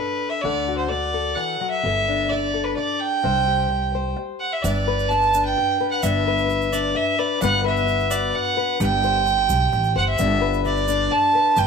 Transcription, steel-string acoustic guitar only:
Already playing: D4 A4
0.44 D3 A4
0.68 F#4
0.91 muted steel-string acoustic guitar stroke
1.14 A4
1.36 E3
1.60 F#3
1.85 G2 A4
2.08 D4
2.31 muted steel-string acoustic guitar stroke
2.54 A4
2.77 muted steel-string acoustic guitar stroke
3.23 C3 C5
3.47 G4
3.70 muted steel-string acoustic guitar stroke
3.95 C5
4.16 muted steel-string acoustic guitar stroke
4.64 G2 D4
4.88 B4
5.11 muted steel-string acoustic guitar stroke
5.35 D4
5.57 muted steel-string acoustic guitar stroke
5.80 B4
6.03 G2 D4
6.27 B4
6.48 muted steel-string acoustic guitar stroke
6.73 D4
6.95 muted steel-string acoustic guitar stroke
7.19 B4
7.41 G2 B3 D4 F#4 B4
7.64 B4
7.87 muted steel-string acoustic guitar stroke
8.10 F#4
8.33 muted steel-string acoustic guitar stroke
8.57 B4
8.80 G2 G4
9.04 C5
9.26 muted steel-string acoustic guitar stroke
9.50 G4
9.72 muted steel-string acoustic guitar stroke
9.96 C5
10.19 G2 D4
10.42 B4
10.65 muted steel-string acoustic guitar stroke
10.88 D4
11.11 muted steel-string acoustic guitar stroke
11.35 B4
11.57 G2 D4

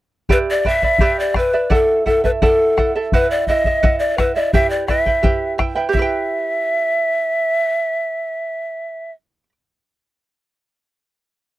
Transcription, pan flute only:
0.32 B4
0.51 D5
0.68 E5
1.20 D5
1.38 B4
1.74 A4
2.07 A4
2.25 B4
2.44 A4
3.14 B4
3.31 D5
3.48 D#5
3.99 D5
4.18 B4
4.35 D5
4.53 E5
4.70 D5
4.87 E5
5.92 E5

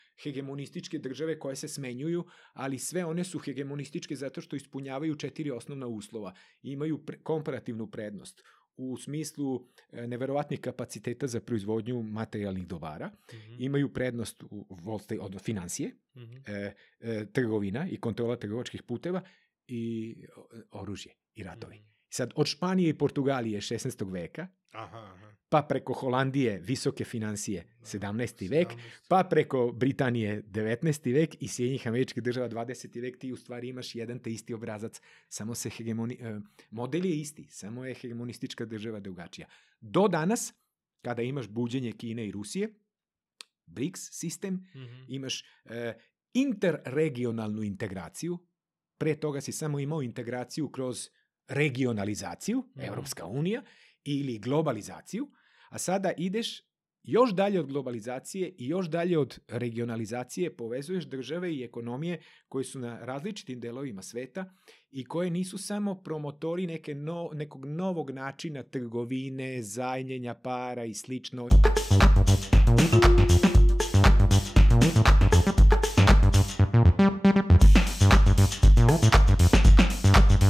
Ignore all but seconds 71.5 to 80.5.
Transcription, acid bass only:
71.51 G2
71.91 G2
72.02 G3
72.16 G2
72.28 G2
72.53 G2
72.67 A#2
72.78 F3
72.93 A2
73.18 G2
73.29 F2
73.43 G3
73.55 G2
73.94 G2
74.05 G3
74.20 G2
74.31 G2
74.56 G2
74.70 A#2
74.82 F3
74.96 A2
75.21 G2
75.32 F2
75.47 G3
75.58 G2
75.97 G2
76.09 G3
76.23 G2
76.34 G2
76.59 G2
76.74 A#2
76.85 F2
76.99 G3
77.25 G3
77.36 G3
77.50 F2
77.61 G2
78.01 G2
78.12 G3
78.26 G2
78.38 G2
78.63 G2
78.77 A#2
78.88 F3
79.03 A2
79.28 G2
79.39 F2
79.53 G3
79.65 G2
80.04 G2
80.16 G3
80.30 G2
80.41 G2

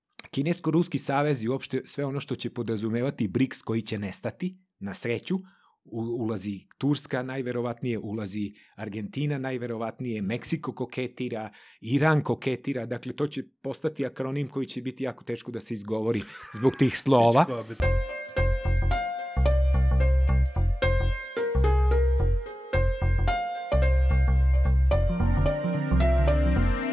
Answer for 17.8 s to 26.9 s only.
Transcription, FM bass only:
17.84 F1
18.38 F1
18.65 F1
18.82 F1
19.37 C2
19.74 C2
19.91 C2
20.29 C2
20.56 F1
20.83 F1
21.00 F1
21.55 C2
22.20 F1
22.74 F1
23.02 F1
23.19 F1
23.73 C2
24.11 C2
24.28 C2
24.65 C2
24.93 F1
25.20 F1
25.37 F1
25.91 C2
26.56 F1

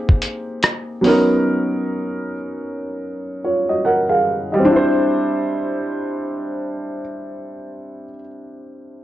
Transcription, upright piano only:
Already playing: A#3 C4 D#4 G4 G#4
1.01 F#3 B3 C#4
1.06 D#4 A#4
3.44 F4 C#5
3.69 F#4 D#5
3.85 A#4 F#5
4.09 G#4 F5
4.52 G3 F#4 D#5
4.59 C4
4.65 D4
4.71 E4
4.76 C5

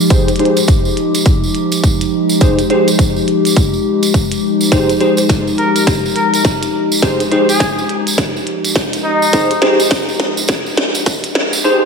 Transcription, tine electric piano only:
0.11 D#4 G4 G#4 C5
0.39 D#4 G4 G#4 C5
2.41 D#4 G4 G#4 C5
2.70 D#4 G4 G#4 C5
4.72 D#4 G4 G#4 C5
5.01 D#4 G4 G#4 C5
7.02 D#4 G4 G#4 C5
7.32 D#4 G4 G#4 C5
9.34 D#4 G4 G#4 C5
9.62 D#4 G4 G#4 C5
11.64 D#4 G4 G#4 C5

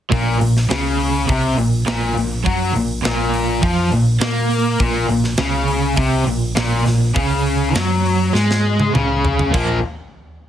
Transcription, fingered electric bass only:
0.12 A#1
0.41 A#1
0.70 C#2
1.29 C2
1.58 A#1
2.17 A#1
2.46 F#2
2.75 A#1
3.04 A#1
3.63 F2
3.92 A#1
4.20 A#2
4.81 A#1
5.09 A#1
5.38 C#2
5.98 C2
6.27 A#1
6.57 A#1
6.87 A#1
7.16 C#2
7.75 F#2
8.34 G#2
8.94 C#2
9.54 A#1

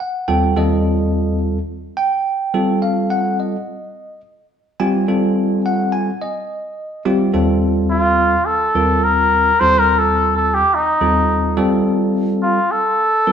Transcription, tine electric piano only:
0.00 F#5
0.28 D#2 G3 C4 F4 A4 G5
0.56 D#2 G3 C4 F4 A4 D#5
1.97 G5
2.54 G3 C4 F4 A4
2.82 F5
3.10 F#5
3.40 D#5
4.80 G3 C4 F4 G4 G#5
5.08 G3 C4 F4 A4
5.66 F#5
5.92 G#5
6.22 D#5
7.05 G3 C4 F4 G4
7.34 D#2 G3 C4 F4 A4
8.75 D#2 G3 C4 F4 A#4
9.61 D#2 G3 C4 F4 A4
11.01 D#2 G3 C4 F4 A4
11.57 G3 C4 F4 A4
13.27 G3 C4 F4 A#4

